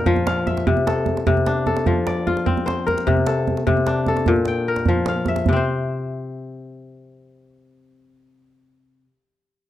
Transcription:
0.00 0.72 A#2 medium
0.00 0.74 D4 medium
0.00 0.93 A#4 medium
0.00 0.59 G5 medium
0.06 0.72 F3 medium
0.06 djembe bass medium
0.16 djembe tone medium
0.27 1.27 F5 medium
0.27 djembe slap medium
0.47 1.50 E5 medium
0.47 djembe slap soft
0.47 djembe tone medium
0.57 djembe slap medium
0.67 1.26 C3 medium
0.67 djembe bass medium
0.77 djembe tone medium
0.87 1.66 A4 medium
0.87 djembe slap medium
1.06 djembe tone medium
1.17 djembe slap medium
1.27 1.92 C3 medium
1.27 djembe bass medium
1.37 djembe tone medium
1.46 3.15 D4 medium
1.46 djembe slap medium
1.57 djembe slap soft
1.67 2.93 A4 medium
1.67 djembe tone medium
1.76 djembe slap medium
1.86 3.12 F3 medium
1.86 djembe bass medium
2.07 3.18 D5 medium
2.07 djembe slap medium
2.27 3.78 F4 medium
2.27 djembe tone medium
2.37 djembe slap soft
2.46 4.26 C4 medium
2.46 djembe bass medium
2.57 djembe tone medium
2.66 3.85 C5 medium
2.66 djembe slap medium
2.87 3.33 A#4 medium
2.87 djembe slap soft
2.87 djembe tone medium
2.98 djembe slap medium
3.07 3.66 C3 medium
3.07 djembe bass medium
3.17 djembe tone soft
3.27 4.08 A4 medium
3.27 djembe slap medium
3.47 djembe tone medium
3.57 djembe slap soft
3.67 4.32 C3 medium
3.67 djembe bass medium
3.77 djembe slap soft
3.77 djembe tone soft
3.87 5.55 D4 medium
3.87 djembe slap medium
3.97 djembe slap soft
4.06 4.74 A4 medium
4.06 djembe tone medium
4.17 djembe slap medium
4.26 5.52 A#2 medium
4.26 djembe bass medium
4.36 djembe slap soft
4.36 djembe tone soft
4.45 5.41 G5 medium
4.45 djembe slap medium
4.68 5.95 A#4 medium
4.76 djembe slap medium
4.86 5.52 F3 medium
4.86 djembe bass medium
5.06 6.08 F5 medium
5.06 djembe slap medium
5.16 djembe slap soft
5.26 6.32 E5 medium
5.26 djembe tone medium
5.36 djembe slap medium
5.46 9.03 C3 medium
5.46 djembe bass medium
5.53 9.07 C4 medium
5.53 9.11 C5 medium

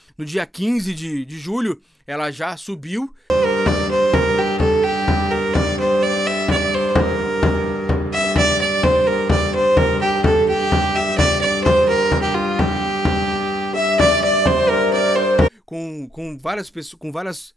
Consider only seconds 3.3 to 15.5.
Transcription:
3.30 8.36 G2 medium
3.30 3.46 C5 medium
3.44 3.68 A#4 medium
3.66 3.90 D5 medium
3.66 frame drum medium
3.91 4.15 C5 medium
4.14 4.40 A#4 medium
4.14 frame drum medium
4.38 4.59 G4 medium
4.60 4.85 A4 medium
4.60 frame drum medium
4.83 5.32 G4 medium
5.08 frame drum medium
5.31 5.55 A#4 medium
5.54 5.78 D5 medium
5.54 frame drum medium
5.79 6.04 C5 medium
6.03 6.29 D5 medium
6.27 6.50 E5 medium
6.48 6.76 D5 medium
6.48 frame drum medium
6.74 6.88 C5 medium
6.88 7.02 C5 medium
6.95 frame drum medium
7.00 7.92 A#4 medium
7.20 frame drum soft
7.43 frame drum medium
7.66 frame drum soft
7.89 frame drum medium
8.12 8.35 E5 medium
8.12 frame drum soft
8.36 14.01 G2 medium
8.36 8.59 D5 medium
8.36 frame drum medium
8.61 8.85 D5 medium
8.83 9.08 C5 medium
8.83 frame drum medium
9.07 9.30 A#4 medium
9.30 9.52 D5 medium
9.30 frame drum medium
9.55 9.79 C5 medium
9.77 10.01 A#4 medium
9.77 frame drum medium
10.01 10.23 G4 medium
10.24 10.46 A4 medium
10.24 frame drum medium
10.49 10.97 G4 medium
10.72 frame drum medium
10.95 11.17 E5 medium
11.18 11.40 D5 medium
11.18 frame drum medium
11.41 11.63 D5 medium
11.64 11.86 C5 medium
11.64 frame drum medium
11.89 12.21 A#4 medium
12.12 frame drum medium
12.22 12.36 G4 medium
12.34 12.60 F4 medium
12.58 13.74 G4 medium
12.58 frame drum medium
13.05 frame drum medium
13.75 13.97 E5 medium
13.75 15.49 E5 medium
13.75 14.01 E5 medium
13.99 15.49 G2 medium
13.99 14.22 D5 medium
13.99 14.21 D5 medium
13.99 frame drum medium
14.22 14.93 D5 medium
14.22 14.44 D5 medium
14.22 14.48 D5 medium
14.46 14.68 C5 medium
14.46 15.17 C5 medium
14.46 14.70 C5 medium
14.46 frame drum medium
14.69 14.92 A#4 medium
14.69 15.39 A#4 medium
14.69 15.14 A#4 medium
14.93 15.17 D5 medium
14.93 15.49 D5 medium
15.16 15.39 C5 medium
15.16 15.38 C5 medium
15.16 15.49 C5 medium
15.39 15.49 A#4 medium
15.39 frame drum medium

